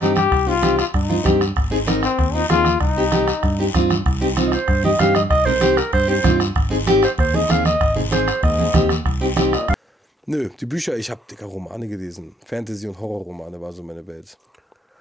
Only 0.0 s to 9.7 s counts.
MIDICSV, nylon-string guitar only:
0, 0, Header, 1, 2, 480
1, 0, Start_track
1, 0, Key_signature, -3, "minor"
1, 0, Tempo, 312175
1, 483, Time_signature, 4, 2, 24, 8
1, 14978, End_track
2, 0, Start_track
2, 0, Title_t, "Nylon-string guitar"
2, 0, Program_c, 0, 24
2, 0, Note_on_c, 0, 60, 65
2, 0, Note_on_c, 0, 63, 63
2, 7, Note_on_c, 0, 67, 75
2, 249, Note_off_c, 0, 60, 0
2, 251, Note_off_c, 0, 63, 0
2, 257, Note_off_c, 0, 67, 0
2, 713, Note_on_c, 0, 60, 63
2, 720, Note_on_c, 0, 63, 59
2, 732, Note_on_c, 0, 67, 61
2, 802, Note_off_c, 0, 60, 0
2, 807, Note_off_c, 0, 63, 0
2, 810, Note_off_c, 0, 67, 0
2, 951, Note_on_c, 0, 60, 69
2, 958, Note_on_c, 0, 63, 65
2, 972, Note_on_c, 0, 67, 74
2, 1209, Note_off_c, 0, 60, 0
2, 1214, Note_off_c, 0, 63, 0
2, 1216, Note_off_c, 0, 67, 0
2, 1677, Note_on_c, 0, 60, 57
2, 1686, Note_on_c, 0, 63, 52
2, 1687, Note_on_c, 0, 65, 72
2, 1765, Note_off_c, 0, 60, 0
2, 1766, Note_off_c, 0, 63, 0
2, 1769, Note_off_c, 0, 65, 0
2, 1903, Note_on_c, 0, 60, 66
2, 1909, Note_on_c, 0, 63, 62
2, 1919, Note_on_c, 0, 67, 76
2, 2165, Note_off_c, 0, 60, 0
2, 2168, Note_off_c, 0, 63, 0
2, 2173, Note_off_c, 0, 67, 0
2, 2628, Note_on_c, 0, 60, 69
2, 2634, Note_on_c, 0, 63, 70
2, 2642, Note_on_c, 0, 68, 81
2, 2719, Note_off_c, 0, 60, 0
2, 2722, Note_off_c, 0, 63, 0
2, 2726, Note_off_c, 0, 68, 0
2, 2868, Note_on_c, 0, 60, 82
2, 2877, Note_on_c, 0, 63, 82
2, 2882, Note_on_c, 0, 70, 93
2, 3127, Note_off_c, 0, 60, 0
2, 3132, Note_off_c, 0, 70, 0
2, 3133, Note_off_c, 0, 63, 0
2, 3600, Note_on_c, 0, 60, 63
2, 3605, Note_on_c, 0, 63, 54
2, 3610, Note_on_c, 0, 65, 70
2, 3686, Note_off_c, 0, 60, 0
2, 3687, Note_off_c, 0, 63, 0
2, 3690, Note_off_c, 0, 65, 0
2, 3827, Note_on_c, 0, 60, 73
2, 3835, Note_on_c, 0, 63, 65
2, 3844, Note_on_c, 0, 68, 74
2, 4087, Note_off_c, 0, 60, 0
2, 4091, Note_off_c, 0, 63, 0
2, 4094, Note_off_c, 0, 68, 0
2, 4566, Note_on_c, 0, 60, 62
2, 4575, Note_on_c, 0, 63, 56
2, 4578, Note_on_c, 0, 67, 67
2, 4648, Note_off_c, 0, 60, 0
2, 4653, Note_off_c, 0, 63, 0
2, 4654, Note_off_c, 0, 67, 0
2, 4797, Note_on_c, 0, 60, 73
2, 4803, Note_on_c, 0, 63, 65
2, 4810, Note_on_c, 0, 67, 83
2, 5051, Note_off_c, 0, 60, 0
2, 5055, Note_off_c, 0, 63, 0
2, 5056, Note_off_c, 0, 67, 0
2, 5515, Note_on_c, 0, 60, 73
2, 5527, Note_on_c, 0, 63, 65
2, 5534, Note_on_c, 0, 67, 80
2, 5602, Note_off_c, 0, 60, 0
2, 5609, Note_off_c, 0, 63, 0
2, 5611, Note_off_c, 0, 67, 0
2, 5760, Note_on_c, 0, 60, 80
2, 5766, Note_on_c, 0, 63, 81
2, 5774, Note_on_c, 0, 65, 91
2, 6012, Note_off_c, 0, 60, 0
2, 6014, Note_off_c, 0, 63, 0
2, 6019, Note_off_c, 0, 65, 0
2, 6472, Note_on_c, 0, 60, 77
2, 6481, Note_on_c, 0, 63, 67
2, 6483, Note_on_c, 0, 67, 80
2, 6561, Note_off_c, 0, 60, 0
2, 6563, Note_off_c, 0, 63, 0
2, 6566, Note_off_c, 0, 67, 0
2, 6720, Note_on_c, 0, 60, 90
2, 6726, Note_on_c, 0, 63, 78
2, 6732, Note_on_c, 0, 65, 98
2, 6972, Note_off_c, 0, 60, 0
2, 6974, Note_off_c, 0, 63, 0
2, 6978, Note_off_c, 0, 65, 0
2, 7428, Note_on_c, 0, 60, 62
2, 7440, Note_on_c, 0, 63, 60
2, 7448, Note_on_c, 0, 67, 72
2, 7518, Note_off_c, 0, 60, 0
2, 7524, Note_off_c, 0, 63, 0
2, 7528, Note_off_c, 0, 67, 0
2, 7674, Note_on_c, 0, 60, 67
2, 7686, Note_on_c, 0, 63, 65
2, 7693, Note_on_c, 0, 67, 82
2, 7929, Note_off_c, 0, 60, 0
2, 7935, Note_off_c, 0, 63, 0
2, 7938, Note_off_c, 0, 67, 0
2, 8392, Note_on_c, 0, 60, 65
2, 8397, Note_on_c, 0, 63, 55
2, 8408, Note_on_c, 0, 70, 69
2, 8480, Note_off_c, 0, 60, 0
2, 8480, Note_off_c, 0, 63, 0
2, 8487, Note_off_c, 0, 70, 0
2, 8618, Note_on_c, 0, 60, 69
2, 8627, Note_on_c, 0, 67, 81
2, 8628, Note_on_c, 0, 63, 73
2, 8881, Note_off_c, 0, 60, 0
2, 8883, Note_off_c, 0, 63, 0
2, 8885, Note_off_c, 0, 67, 0
2, 9335, Note_on_c, 0, 60, 61
2, 9344, Note_on_c, 0, 63, 58
2, 9347, Note_on_c, 0, 67, 71
2, 9432, Note_off_c, 0, 60, 0
2, 9433, Note_off_c, 0, 63, 0
2, 9437, Note_off_c, 0, 67, 0
2, 9578, Note_on_c, 0, 60, 69
2, 9587, Note_on_c, 0, 63, 66
2, 9596, Note_on_c, 0, 65, 78
2, 9840, Note_off_c, 0, 60, 0
2, 9845, Note_off_c, 0, 63, 0
2, 9848, Note_off_c, 0, 65, 0
2, 10305, Note_on_c, 0, 60, 73
2, 10313, Note_on_c, 0, 63, 73
2, 10322, Note_on_c, 0, 68, 84
2, 10396, Note_off_c, 0, 60, 0
2, 10400, Note_off_c, 0, 63, 0
2, 10402, Note_off_c, 0, 68, 0
2, 10553, Note_on_c, 0, 60, 86
2, 10563, Note_on_c, 0, 63, 82
2, 10573, Note_on_c, 0, 67, 101
2, 10810, Note_off_c, 0, 60, 0
2, 10812, Note_off_c, 0, 63, 0
2, 10813, Note_off_c, 0, 67, 0
2, 11276, Note_on_c, 0, 60, 63
2, 11286, Note_on_c, 0, 63, 60
2, 11289, Note_on_c, 0, 68, 75
2, 11362, Note_off_c, 0, 60, 0
2, 11365, Note_off_c, 0, 63, 0
2, 11368, Note_off_c, 0, 68, 0
2, 11514, Note_on_c, 0, 60, 74
2, 11520, Note_on_c, 0, 63, 64
2, 11526, Note_on_c, 0, 68, 84
2, 11769, Note_off_c, 0, 60, 0
2, 11770, Note_off_c, 0, 63, 0
2, 11775, Note_off_c, 0, 68, 0
2, 12230, Note_on_c, 0, 60, 59
2, 12240, Note_on_c, 0, 63, 61
2, 12242, Note_on_c, 0, 68, 67
2, 12320, Note_off_c, 0, 60, 0
2, 12321, Note_off_c, 0, 63, 0
2, 12325, Note_off_c, 0, 68, 0
2, 12471, Note_on_c, 0, 60, 73
2, 12483, Note_on_c, 0, 63, 65
2, 12483, Note_on_c, 0, 68, 87
2, 12729, Note_off_c, 0, 60, 0
2, 12731, Note_off_c, 0, 63, 0
2, 12734, Note_off_c, 0, 68, 0
2, 13192, Note_on_c, 0, 60, 60
2, 13200, Note_on_c, 0, 63, 57
2, 13206, Note_on_c, 0, 68, 70
2, 13281, Note_off_c, 0, 60, 0
2, 13285, Note_off_c, 0, 63, 0
2, 13286, Note_off_c, 0, 68, 0
2, 13432, Note_on_c, 0, 60, 78
2, 13436, Note_on_c, 0, 63, 68
2, 13448, Note_on_c, 0, 67, 78
2, 13689, Note_off_c, 0, 60, 0
2, 13692, Note_off_c, 0, 63, 0
2, 13695, Note_off_c, 0, 67, 0
2, 14160, Note_on_c, 0, 60, 73
2, 14166, Note_on_c, 0, 63, 62
2, 14170, Note_on_c, 0, 67, 77
2, 14246, Note_off_c, 0, 60, 0
2, 14249, Note_off_c, 0, 63, 0
2, 14249, Note_off_c, 0, 67, 0
2, 14396, Note_on_c, 0, 60, 85
2, 14402, Note_on_c, 0, 63, 82
2, 14408, Note_on_c, 0, 67, 97
2, 14652, Note_off_c, 0, 60, 0
2, 14656, Note_off_c, 0, 63, 0
2, 14657, Note_off_c, 0, 67, 0
2, 14978, End_track
0, 0, End_of_file